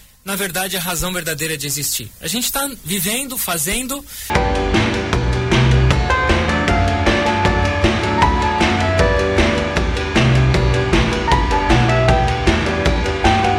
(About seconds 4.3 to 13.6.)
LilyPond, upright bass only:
\new Staff \with { instrumentName = "Upright bass" } { \clef bass \time 4/4 \key g \major \tempo 4 = 155 g,,4 a,,8 r8 b,,4 c,4 | r4 e,4 fis,4 g,4 | fis,4 a,4 d,8 r8 fis,4 | g,4 e,8 r8 d,4 c,4 |
b,,4 a,,8 r8 g,,4 b,,4 | d,4 e,4 fis,8 r8 g,4 | }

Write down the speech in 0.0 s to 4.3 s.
na verdade, a razão verdadeira de existir. A gente está vivendo, fazendo,